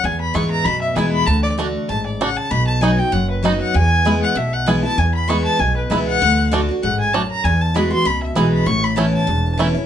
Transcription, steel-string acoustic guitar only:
0.04 0.63 E2 medium
0.34 0.64 E3 loud
0.34 0.65 G#3 medium
0.34 0.65 B3 loud
0.34 0.65 E4 medium
0.66 1.25 B2 loud
0.96 1.26 E3 medium
0.96 1.26 G#3 medium
0.96 1.27 B3 medium
0.96 1.27 E4 loud
1.27 1.56 D3 medium
1.58 1.88 D3 medium
1.58 1.88 A3 medium
1.58 1.89 D4 loud
1.58 1.89 F#4 loud
1.89 2.19 G#2 medium
2.21 2.50 C#3 medium
2.51 3.10 B2 loud
2.81 2.98 F#3 medium
2.81 2.99 B3 medium
2.81 2.99 D#4 medium
2.81 2.97 F#4 loud
2.98 3.13 D#4 soft
2.98 3.12 F#4 medium
3.12 3.72 F#2 loud
3.43 3.73 F#3 medium
3.43 3.73 B3 loud
3.43 3.74 D#4 loud
3.43 3.74 F#4 loud
3.74 4.33 E2 loud
4.05 4.35 E3 medium
4.05 4.35 G#3 loud
4.05 4.35 B3 medium
4.05 4.36 E4 loud
4.35 4.95 B2 loud
4.66 4.83 E3 loud
4.66 4.83 G#3 loud
4.66 4.84 B3 loud
4.66 4.82 E4 loud
4.83 4.98 B3 medium
4.83 4.97 E4 medium
4.98 5.57 E2 medium
5.28 5.58 E3 loud
5.28 5.58 G#3 medium
5.28 5.59 B3 loud
5.28 5.59 E4 loud
5.59 6.18 B2 medium
5.90 6.20 E3 medium
5.90 6.20 G#3 medium
5.90 6.20 B3 loud
5.90 6.21 E4 loud
6.22 6.50 D3 loud
6.51 6.68 D3 loud
6.51 6.68 A3 loud
6.51 6.69 D4 loud
6.51 6.67 F#4 loud
6.69 6.83 D4 medium
6.69 6.82 F#4 medium
6.83 7.12 G#2 loud
7.14 7.43 F#2 medium
7.45 8.03 E2 loud
7.74 7.91 E3 medium
7.74 7.91 G#3 medium
7.74 7.92 B3 loud
7.74 7.89 F#4 loud
7.90 8.06 B3 medium
7.90 8.04 F#4 medium
8.05 8.64 B2 loud
8.35 8.65 E3 loud
8.35 8.66 G#3 loud
8.35 8.66 B3 loud
8.35 8.66 F#4 medium
8.66 9.25 A2 loud
8.96 9.26 E3 loud
8.96 9.27 B3 medium
8.96 9.27 C#4 loud
8.96 9.27 E4 loud
9.27 9.85 E2 loud
9.58 9.74 E3 medium
9.58 9.75 B3 medium
9.58 9.75 C#4 loud
9.58 9.73 E4 loud
9.75 9.85 C#4 medium
9.75 9.85 E4 medium

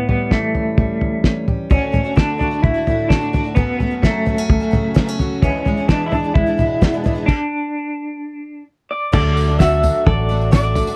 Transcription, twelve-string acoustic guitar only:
1.70 1.91 D3 medium
1.70 1.92 A3 medium
1.70 1.93 D4 medium
1.70 1.94 F#4 medium
1.92 2.05 D3 soft
1.92 2.05 A3 soft
1.92 2.04 D4 medium
1.92 2.03 F#4 medium
2.05 2.15 A3 soft
2.05 2.16 D4 soft
2.05 2.17 F#4 soft
2.16 2.37 D3 medium
2.16 2.39 A3 medium
2.16 2.39 D4 medium
2.16 2.41 F#4 medium
2.38 2.51 D3 soft
2.38 2.52 A3 soft
2.38 2.52 D4 soft
2.38 2.50 F#4 soft
2.51 2.76 A3 soft
2.51 2.75 D4 soft
2.51 2.73 F#4 soft
2.74 2.87 A3 soft
2.74 2.87 D4 soft
2.74 2.86 F#4 soft
2.87 3.10 D3 medium
2.87 3.10 A3 medium
2.87 3.11 D4 medium
2.87 3.12 F#4 medium
3.11 3.22 D3 medium
3.11 3.22 A3 medium
3.11 3.22 D4 medium
3.11 3.20 F#4 medium
3.21 3.33 A3 soft
3.21 3.34 D4 soft
3.21 3.33 F#4 soft
3.33 3.45 D3 soft
3.33 3.45 A3 medium
3.33 3.45 D4 medium
3.33 3.43 F#4 medium
3.44 3.56 A3 soft
3.44 3.57 D4 soft
3.44 3.56 F#4 soft
3.56 3.79 F#2 medium
3.56 3.80 C#3 medium
3.56 3.78 F#3 medium
3.56 3.79 A3 medium
3.56 3.80 C#4 medium
3.56 3.80 F#4 medium
3.79 3.91 F#3 soft
3.79 3.91 A3 soft
3.79 3.90 C#4 soft
3.79 3.89 F#4 medium
3.90 4.03 F#3 soft
3.90 4.03 A3 soft
3.90 4.03 C#4 soft
3.90 4.02 F#4 soft
4.03 4.26 F#2 medium
4.03 4.26 C#3 medium
4.03 4.24 F#3 medium
4.03 4.25 A3 medium
4.03 4.26 C#4 medium
4.03 4.27 F#4 medium
4.25 4.37 F#3 soft
4.25 4.37 A3 soft
4.25 4.37 C#4 medium
4.25 4.35 F#4 soft
4.37 4.62 F#3 soft
4.37 4.61 A3 soft
4.37 4.60 C#4 soft
4.37 4.59 F#4 soft
4.60 4.70 F#3 soft
4.60 4.71 A3 soft
4.60 4.72 C#4 soft
4.60 4.72 F#4 medium
4.71 4.94 F#3 medium
4.71 4.94 A3 medium
4.71 4.95 C#4 medium
4.71 4.96 F#4 medium
4.94 5.07 F#2 medium
4.94 5.07 C#3 medium
4.94 5.07 F#3 medium
4.94 5.07 A3 medium
4.94 5.06 C#4 medium
4.94 5.05 F#4 medium
5.06 5.17 F#3 soft
5.06 5.19 A3 soft
5.06 5.19 C#4 medium
5.06 5.18 F#4 medium
5.18 5.42 F#3 medium
5.18 5.43 A3 medium
5.18 5.43 C#4 medium
5.18 5.43 F#4 medium
5.43 5.66 E2 medium
5.43 5.66 B2 medium
5.43 5.64 E3 medium
5.43 5.65 G#3 medium
5.43 5.66 D4 medium
5.43 5.67 E4 medium
5.65 5.77 E3 soft
5.65 5.77 G#3 soft
5.65 5.77 D4 soft
5.65 5.76 E4 medium
5.77 5.89 E3 soft
5.77 5.89 G#3 soft
5.77 5.89 D4 soft
5.77 5.89 E4 medium
5.89 6.12 E2 medium
5.89 6.12 B2 medium
5.89 6.10 E3 medium
5.89 6.12 G#3 medium
5.89 6.12 D4 medium
5.89 6.13 E4 medium
6.11 6.23 E3 soft
6.11 6.24 G#3 soft
6.11 6.23 D4 soft
6.11 6.22 E4 soft
6.23 6.48 E3 soft
6.23 6.47 G#3 soft
6.23 6.46 D4 soft
6.23 6.45 E4 soft
6.46 6.57 E3 soft
6.46 6.58 G#3 soft
6.46 6.58 D4 soft
6.46 6.58 E4 soft
6.58 6.81 E3 medium
6.58 6.81 G#3 medium
6.58 6.82 D4 medium
6.58 6.82 E4 medium
6.81 6.93 E2 medium
6.81 6.93 B2 medium
6.81 6.94 E3 medium
6.81 6.93 G#3 medium
6.81 6.93 D4 medium
6.81 6.92 E4 medium
6.93 7.02 E3 soft
6.93 7.03 G#3 soft
6.93 7.05 D4 medium
6.93 7.05 E4 medium
7.04 7.16 E3 medium
7.04 7.16 G#3 medium
7.04 7.15 D4 medium
7.04 7.14 E4 medium
7.15 7.29 E3 soft
7.15 7.28 G#3 soft
7.15 7.28 D4 soft
7.15 7.27 E4 soft
9.12 9.48 D3 medium
9.12 9.48 A3 medium
9.12 9.48 D4 medium
9.12 9.46 F#4 medium
9.48 9.59 A3 soft
9.48 9.60 D4 soft
9.48 9.60 F#4 soft
9.59 9.81 D3 medium
9.59 9.82 A3 medium
9.59 9.83 D4 medium
9.59 9.84 F#4 medium
9.82 10.28 D3 soft
9.82 10.28 A3 medium
9.82 10.30 D4 medium
9.82 10.31 F#4 medium
10.29 10.50 D3 medium
10.29 10.51 A3 medium
10.29 10.52 D4 medium
10.29 10.52 F#4 medium
10.51 10.63 D3 medium
10.51 10.64 A3 medium
10.51 10.64 D4 medium
10.51 10.62 F#4 medium
10.63 10.75 A3 soft
10.63 10.76 D4 soft
10.63 10.75 F#4 medium
10.75 10.87 D3 medium
10.75 10.88 A3 medium
10.75 10.88 D4 medium
10.75 10.86 F#4 medium
10.87 10.96 A3 soft
10.87 10.96 D4 soft
10.87 10.96 F#4 soft

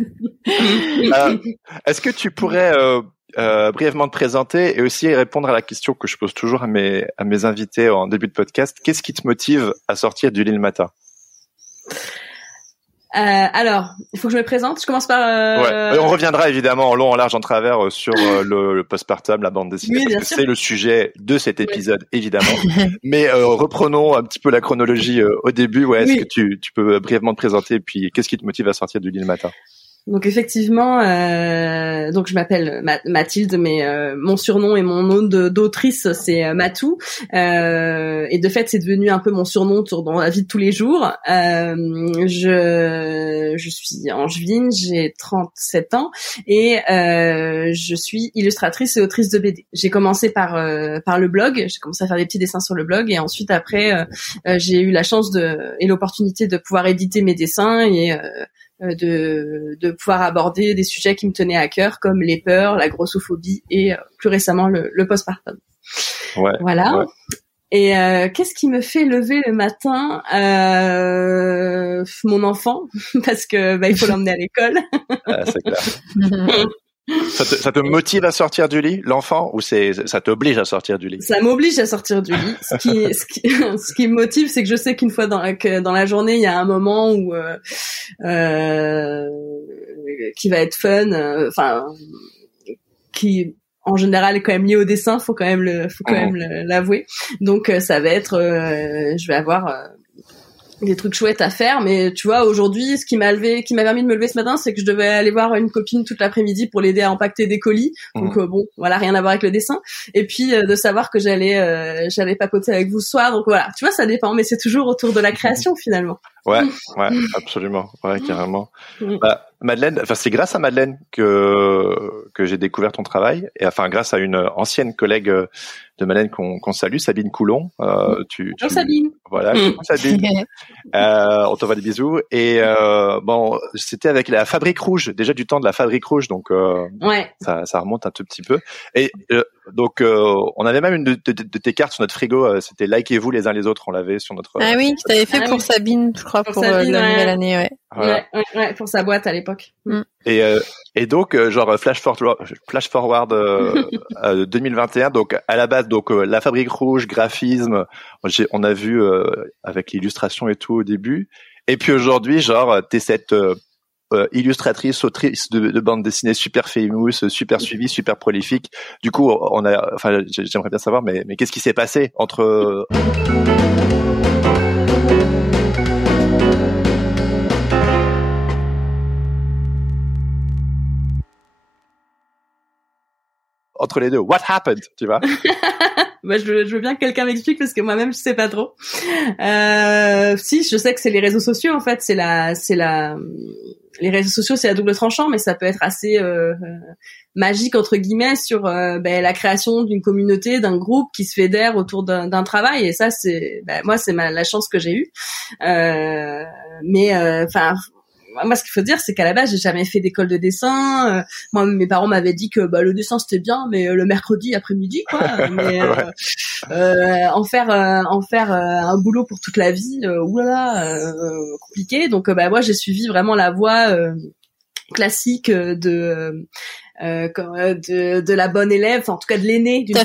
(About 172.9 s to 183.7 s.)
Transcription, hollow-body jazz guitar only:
173.47 173.58 F#3 medium
173.47 173.58 B3 medium
173.47 173.58 E4 medium
173.47 173.59 A4 medium
174.44 174.56 D3 medium
174.44 174.56 F#3 medium
174.44 174.56 C4 medium
174.44 174.56 E4 medium
175.09 175.21 G#3 medium
175.09 175.21 B3 medium
175.09 175.21 F#4 medium
176.40 176.51 G#3 medium
176.40 176.52 B3 medium
176.40 176.52 F#4 medium
177.71 177.80 G#3 medium
177.71 177.83 C4 medium
177.71 177.83 F4 medium
177.81 181.77 G#3 medium
177.88 181.83 C4 medium
177.93 181.89 F4 medium

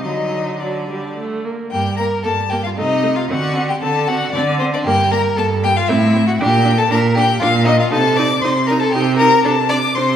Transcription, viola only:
0.04 0.60 F#3 medium
0.62 0.88 F#3 medium
0.89 1.17 G3 medium
1.17 1.46 A3 medium
1.45 1.72 A#3 medium
1.73 1.81 A#3 medium
1.99 2.07 A#3 medium
2.25 2.33 A#3 medium
2.52 2.60 A#3 medium
2.78 2.86 A3 medium
3.03 3.11 A3 medium
3.30 3.38 C4 medium
3.56 3.64 C4 medium
3.83 3.91 C4 medium
4.09 4.17 C4 medium
4.35 4.43 C4 medium
4.61 4.69 C4 medium
4.86 4.94 A#3 medium
5.12 5.20 A#3 medium
5.38 5.46 A#3 medium
5.64 5.72 A#3 medium
5.89 5.97 C4 medium
6.15 6.23 C4 medium
6.41 6.49 D4 loud
6.65 6.73 D4 medium
6.90 6.98 D4 medium
7.16 7.24 D4 medium
7.42 7.50 D4 medium
7.67 7.75 D4 medium
7.92 8.00 D#4 medium
8.18 8.26 D#4 medium
8.44 8.52 D#4 medium
8.70 8.78 D#4 medium
8.95 9.03 D#4 medium
9.20 9.28 D#4 medium
9.45 9.53 D4 medium
9.71 9.79 D4 medium
9.96 10.04 D4 medium

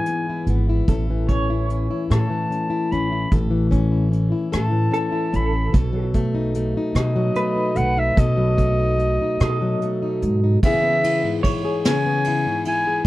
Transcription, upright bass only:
0.47 0.80 G#1 medium
0.88 1.88 A1 medium
2.10 2.43 A2 medium
2.92 3.25 A1 medium
3.32 4.30 A1 medium
4.53 4.86 A2 medium
5.34 5.67 A1 medium
5.74 6.72 B1 medium
6.95 7.28 B2 medium
7.77 8.10 B1 medium
8.17 9.17 B1 medium
9.41 9.74 B2 medium
10.22 10.55 G#2 medium

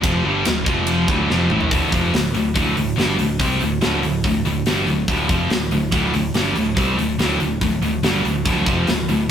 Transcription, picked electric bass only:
0.04 0.23 F1 medium
0.25 0.44 G1 medium
0.46 0.65 D1 medium
0.66 1.05 F1 medium
1.08 1.27 D1 medium
1.30 1.49 F1 loud
1.51 1.70 A1 medium
1.71 1.91 D1 medium
1.92 2.12 F1 loud
2.13 2.33 D1 medium
2.34 2.54 D1 medium
2.56 2.75 D1 medium
2.77 2.96 D1 medium
2.97 3.17 G1 loud
3.19 3.38 D1 medium
3.40 3.59 C2 loud
3.62 3.81 D1 medium
3.82 4.01 D1 medium
4.03 4.22 D1 medium
4.24 4.43 D1 medium
4.45 4.64 D1 medium
4.67 4.86 G1 loud
4.88 5.07 D1 medium
5.08 5.28 D1 medium
5.29 5.49 F1 loud
5.51 5.70 D1 medium
5.72 5.91 D1 medium
5.92 6.12 D1 medium
6.14 6.33 D1 medium
6.34 6.54 G1 medium
6.55 6.75 D1 medium
6.77 6.96 C2 medium
6.98 7.17 D1 medium
7.19 7.38 D1 medium
7.40 7.59 D1 medium
7.61 7.81 D1 medium
7.82 8.02 D1 medium
8.03 8.22 G1 medium
8.23 8.43 D1 medium
8.46 8.65 D1 loud
8.67 8.86 F1 loud
8.87 9.07 D1 medium
9.08 9.28 D1 medium

